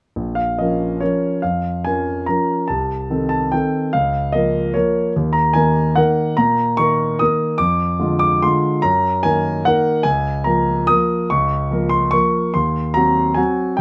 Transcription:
0.16 A#1
0.35 F5
0.58 F3 C#4 A#4 D#5
1.00 F3 C#4 A#4 C#5
1.42 F2 F5
1.85 F3 C#4 A#4 G#5
2.26 F3 C#4 A#4 A#5
2.68 C2 A5
3.10 D#3 C4 A4
3.29 A5
3.52 D#3 C4 A4 G5
3.93 C#2 F5
4.32 F3 A#3 A#4 D#5
4.74 F3 A#3 A#4 C#5
5.16 D#2
5.33 A#5
5.53 D#3 A#3 A#4 G#5
5.96 D#3 A#3 A#4 F#5
6.37 A#2 A#5
6.77 D#3 A#3 A#4 C#6
7.19 D#3 A#3 A#4 D#6
7.58 F2 D6
7.99 D3 G#3 F4
8.19 D6
8.42 D3 G#3 F4 C6
8.82 F#2 A#5
9.23 D#3 A#3 A#4 G#5
9.65 D#3 A#3 A#4 F#5
10.03 C#2 G#5
10.44 F3 A#3 A#4 A#5
10.87 F3 A#3 A#4 D#6
11.30 C#2 C#6
11.71 F3 A#3 A#4
11.89 C6
12.11 F3 A#3 A#4 C#6
12.54 D#2 C6
12.94 F#3 C4 F#4 A#5
13.34 F#3 C4 F#4 G#5
13.77 G5

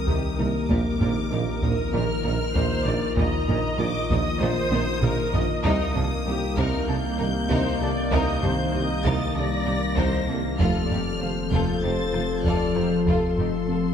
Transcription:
Already playing: C2 D#3 C4 G4 A#4 D#6
0.07 C2 C3 D#4 G4 A#4, taiko
0.38 C2 C3 A#3 D#4 A#4
0.68 A#1 A#2 D#3 A#3 D#4 F4 A#4 D6, taiko
1.00 A#1 A#2 D#4 A#4, taiko low
1.31 A#1 A#2 D#4 F4 A#4
1.62 A#1 A#2 A#3 D#4 A#4 D#6, taiko
1.92 A#1 A#2 D#4 F4 A#4 F6
2.23 A#1 A#2 D#4 F4 A#4
2.54 A#1 A#2 A#3 D#4 A#4 C5, taiko
2.85 A#1 A#2 D#4 A#4 D5
3.16 A#1 A#2 A#3 D#4 A#4 D#5 A#5, taiko
3.47 A#1 A#2 D#4 A#4 D#5, taiko low
3.78 A#1 A#2 D#4 F4 A#4 D6
4.09 A#1 A#2 A#3 D#4 A#4 D#6, taiko
4.40 A#1 A#2 D#4 F4 A#4 C5
4.71 A#1 A#2 D#4 A#4, taiko high
5.01 A#1 A#2 A#3 D#4 A#4, taiko low-mid
5.32 A#1 A#2 D#4 A#4 D#5, taiko low
5.64 C2 C3 D#3 A#3 C4 D#4 G4 A#4 D#5 D#6, taiko
5.95 C2 C3 D#3 A#3 D4 A4, taiko low
6.26 C2 C3 G3 D#4 G4 A#4
6.57 C2 C3 D#4 A#4 F6, taiko
6.87 C2 C3 G3 A#3 D4 A4 G6
7.18 C2 C3 G3 D#4 A#4
7.49 C2 C3 D#4 A#4 C5, taiko
7.80 C2 C3 A#3 D4 A4 D5
8.11 C2 C3 D#4 A#4 D#5 G6, taiko
8.41 C2 C3 D#3 D4 A4 C5, taiko low
8.72 C2 C3 G3 D#4 A#4 D#5
9.04 C2 C3 D#4 A#4 A6, taiko
9.34 C2 C3 G3 D4 A4 D5 A#6
9.65 C2 C3 G3 D#4 A#4
9.96 C2 C3 D#4 A#4 C5, taiko
10.27 C2 C3 A#3 D4 A4
10.58 F1 F2 F3 C4 F4 A4 F6, taiko
10.88 F1 F2 A3 D#4 G4 D5, taiko low
11.20 F1 F2 C4 F4 A4 C5
11.51 F1 F2 F3 A#3 F4 A4 G6, taiko
11.82 F1 F2 C4 D#4 G4 C5 A6
12.13 F1 F2 C4 F4 A4, taiko rim
12.43 F1 F2 F3 F4 A4 D5 F6, taiko
12.75 F1 F2 D#4 F4 G4 C5, taiko rim
13.06 F1 F2 F3 F4 A4 C6, taiko
13.37 F1 F2 A3 D#4 G4, taiko low
13.68 F1 F2 C4 F4 A4

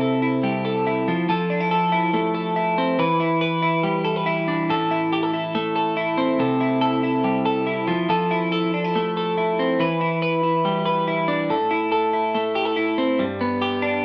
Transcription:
Already playing: C3 C4 E4
0.01 A4
0.22 E4
0.43 G3
0.65 A4
0.87 E4
1.08 F3
1.29 F3 A4
1.50 D4
1.60 E4
1.71 A4
1.92 E4
2.14 A3
2.35 A4
2.56 E4
2.78 C4
2.99 E3 B4
3.20 E4
3.41 B4
3.62 E4
3.83 G3
4.05 A4
4.16 B4
4.26 E4
4.48 D4
4.70 A2 A4
4.91 E4
5.13 G4
5.23 A4
5.34 E4
5.55 A3
5.76 A4
5.97 E4
6.18 C4
6.39 C3 A4
6.61 E4
6.81 A4
7.03 E4
7.24 G3
7.46 A4
7.67 E4
7.88 F3
8.09 F3 A4
8.31 E4
8.52 A4
8.74 D4
8.84 E4
8.96 A3
9.17 A4
9.38 E4
9.59 C4
9.80 E3 B4
10.01 E4
10.22 B4
10.43 E4
10.65 G3
10.86 B4
11.08 E4
11.28 D4
11.50 A2 A4
11.71 E4
11.92 A4
12.13 E4
12.35 A3
12.55 G4
12.65 A4
12.76 E4
12.98 C4
13.19 G2
13.41 B3
13.62 G4
13.82 D4

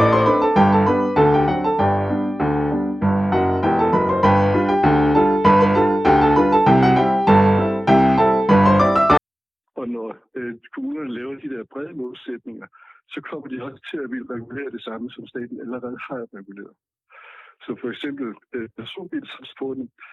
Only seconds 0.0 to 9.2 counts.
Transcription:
Already playing: A1 A2 D5 D6
0.12 C5 C6
0.26 A3 C4 D4 B4 B5
0.42 A4 A5
0.56 G1 G2 G4 G5
0.72 A4 A5
0.87 G3 B3 D4 B4 B5
1.16 D2 D3 A4 A5
1.34 G4 G5
1.47 F#3 C4 D4 F#4 F#5
1.64 A4 A5
1.78 G1 G2 G4 D5 G5
2.09 G3 B3 D4
2.40 D2 D3
2.71 G3 B3 D4
3.01 G1 G2
3.32 F#1 F#2 F#4 F#5
3.63 E1 E2 G4 G5
3.79 A4 A5
3.93 F#1 F#2 B4 B5
4.09 C5 C6
4.23 G1 G2 B4 G5 B5
4.53 G3 D4 F4
4.68 G4 G5
4.83 D2 D3
5.15 G3 D4 F4 A4 A5
5.44 G1 G2 B4 B5
5.61 B4 B5
5.75 G3 D4 F4 A4 A5
6.05 D2 D3 G4 G5
6.22 A4 A5
6.36 G3 D4 F4 B4 B5
6.52 A4 A5
6.66 C2 C3 G4 G5
6.82 F#4 F#5
6.96 G3 C4 E4 G4 G5
7.27 G1 G2 A4 A5
7.57 G3 C4 E4
7.87 C2 C3 G4 E5 G5
8.18 G3 C4 E4 A4 A5
8.49 G1 G2 B4 B5
8.65 C5 C6
8.79 G3 C4 E4 D5 D6
8.95 E5 E6
9.10 D2 D3 D5 A5 D6

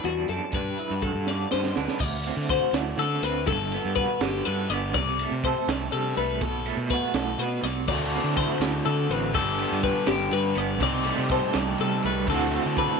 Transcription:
Already playing: E2 E3 D4 A4
0.03 E2 B2 G3 F#4, closed hi-hat
0.28 F#2 D4 A4, closed hi-hat
0.52 G2 B4, kick, closed hi-hat
0.77 E4, closed hi-hat
0.90 G2 F#4
1.02 D3 A4, kick, closed hi-hat
1.15 G2
1.27 D4 D5, snare
1.51 G2 D3 B3 C5, snare
1.64 snare
1.76 D2 D4 B4, snare
1.88 snare
1.99 D2 D5, kick, crash
2.24 C4, ride
2.37 D3
2.49 F#4 C5, kick, ride
2.73 D2 A2 D5, snare, ride
2.97 D3 A4, ride
3.22 D2 C4 B4, ride
3.46 G1 G2 A4, kick, ride
3.72 B3, ride
3.85 G2
3.96 F#4 B4, kick, ride
4.21 G1 D3 G4, snare, ride
4.45 G2 D3 B4, ride
4.70 G1 B3 D5, ride
4.94 C2 C3 D5, kick, ride
5.19 A3, ride
5.31 C3
5.44 A4 C5, kick, ride
5.68 C2 G2 D5, snare, ride
5.92 C3 G3 A4, ride
6.17 C2 A3 B4, ride
6.41 B1 B2 A4, kick, ride
6.66 A3, ride
6.77 B2
6.90 F#4 B4, kick, ride
7.14 B1 A2 A4, snare, ride
7.38 B2 B4, ride
7.63 C2 C3 D5, ride
7.87 D2 D3 A3 C4 F#4 A4 D5, kick, crash
8.12 C4, ride
8.24 D3
8.36 E4 C5, kick, ride
8.50 F#4
8.60 D2 A2 D5, snare, ride
8.85 D3 A4, ride
9.10 A1 C4 B4, ride
9.33 G1 G2 D3 G3 B3 D4 G4 A4, kick, ride
9.58 B3, ride
9.72 G2
9.83 B4, kick, ride
10.06 G1 D3 G4, snare, ride
10.31 G2 D3 B4, ride
10.55 G1 B3 D5, ride
10.80 C2 C3 G3 C4 D#4 G4 D5, kick, ride
11.04 A3, ride
11.18 C3
11.29 A4 C5, kick, ride
11.53 C2 G2 D5, snare, ride
11.78 C3 G3 A4, ride
12.03 C2 A3 B4, ride
12.27 D2 D3 A3 C4 F#4 A4, kick, ride
12.31 C4 E4 F#4
12.51 C4, ride
12.66 D3
12.77 A4 B4, kick, ride

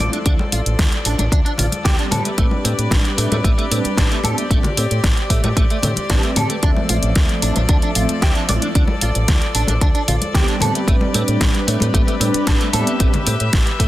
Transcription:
Already playing: F3 A4 D5
0.00 F3 A3 C4 E4, open hi-hat
0.13 D4, closed hi-hat
0.25 D2 F3 A3 C4 D4 E4, kick, closed hi-hat
0.39 high conga
0.52 A1 F4, open hi-hat
0.66 A1, closed hi-hat
0.79 D2, kick, snare, closed hi-hat, high conga
0.92 closed hi-hat
1.05 A1 D4, open hi-hat
1.19 A1 D4, closed hi-hat, high conga
1.32 D2 D4, kick, closed hi-hat
1.45 D4, closed hi-hat
1.58 A1 F4, open hi-hat, low conga
1.72 closed hi-hat, high conga
1.85 D2 G3 B3 C4 G4, kick, snare, closed hi-hat
1.99 D4, closed hi-hat
2.11 A2 G4 A4 B4, open hi-hat, high conga, low conga
2.25 A3, closed hi-hat
2.37 A1 G3 A3 C4 D4 B4, kick, closed hi-hat
2.51 high conga
2.65 A2 C4, open hi-hat
2.78 A2, closed hi-hat
2.90 A1, kick, snare, closed hi-hat, high conga
3.05 closed hi-hat
3.18 A2 A3, open hi-hat
3.31 A2 A3, closed hi-hat, high conga
3.44 A1 A3, kick, closed hi-hat
3.58 A3, closed hi-hat
3.70 A2 G3 C4 D4 B4, open hi-hat
3.84 muted fingered electric bass stroke, closed hi-hat, high conga
3.98 A1 D4, kick, snare, closed hi-hat
4.11 A3, closed hi-hat
4.23 A2 G3 B3 C4 D4 A4, open hi-hat, high conga
4.38 A3, closed hi-hat
4.50 A1 G3 A3 B3 C4 D4, kick, closed hi-hat
4.63 closed hi-hat, high conga, low conga
4.77 A2 C4, open hi-hat
4.91 A2, closed hi-hat
5.04 A1, kick, snare, closed hi-hat, high conga
5.17 closed hi-hat
5.30 A2 A3, kick, open hi-hat
5.43 A2 A3, closed hi-hat, high conga
5.57 A1 A3, kick, closed hi-hat
5.70 A3, closed hi-hat
5.82 A2 C4, open hi-hat, low conga
5.96 muted fingered electric bass stroke, closed hi-hat, high conga
6.09 A1 G3 C4 D4 G4 B4, kick, snare, closed hi-hat
6.23 A3, closed hi-hat
6.36 A2 A4, open hi-hat, high conga, low conga
6.50 A3, closed hi-hat
6.61 D2 F3 A3 C4 D4 A4 E5, kick, closed hi-hat
6.76 high conga
6.89 A1 F4, open hi-hat
7.02 A1, closed hi-hat
7.15 D2, kick, snare, closed hi-hat, high conga
7.29 closed hi-hat
7.42 A1 D4, open hi-hat
7.56 A1 D4, closed hi-hat, high conga
7.69 D2 D4, kick, closed hi-hat
7.82 D4, closed hi-hat
7.95 A1 F3 A3 C4 F4 E5, open hi-hat
8.09 closed hi-hat, high conga
8.22 D2 G4, kick, snare, closed hi-hat
8.35 D4, closed hi-hat
8.48 A1 F3 A3 C4 E4 D5, open hi-hat, high conga
8.62 D4, closed hi-hat
8.75 D2 F3 A3 C4 D4 E4, kick, closed hi-hat
8.88 high conga
9.01 A1 F4, open hi-hat
9.15 A1, closed hi-hat
9.28 D2, kick, snare, closed hi-hat, high conga
9.42 closed hi-hat
9.55 A1 D4, open hi-hat
9.67 A1 D4, closed hi-hat, high conga
9.81 D2 D4, kick, closed hi-hat
9.95 D4, closed hi-hat
10.08 A1 F4, open hi-hat, low conga
10.21 closed hi-hat, high conga
10.34 D2 G3 B3 C4 G4, kick, snare, closed hi-hat
10.48 D4, closed hi-hat
10.60 A2 G4 A4 B4, open hi-hat, high conga, low conga
10.75 A3, closed hi-hat
10.86 A1 G3 A3 C4 D4 B4, kick, closed hi-hat
11.01 high conga
11.14 A2 C4, open hi-hat
11.28 A2, closed hi-hat
11.40 A1, kick, snare, closed hi-hat, high conga
11.55 closed hi-hat
11.67 A2 A3, open hi-hat
11.80 A2 A3, closed hi-hat, high conga
11.94 A1 A3, kick, closed hi-hat
12.07 A3, closed hi-hat
12.20 A2 G3 C4 D4 B4, open hi-hat
12.34 muted fingered electric bass stroke, closed hi-hat, high conga
12.47 A1 D4, kick, snare, closed hi-hat
12.60 A3, closed hi-hat
12.73 A2 G3 B3 C4 D4 A4 E5, open hi-hat, high conga
12.87 A3, closed hi-hat
12.99 A1 G3 A3 B3 C4 D4, kick, closed hi-hat
13.13 closed hi-hat, high conga, low conga
13.27 A2 C4, open hi-hat
13.40 A2, closed hi-hat
13.53 A1, kick, snare, closed hi-hat, high conga
13.67 closed hi-hat
13.79 A2 A3, kick, open hi-hat

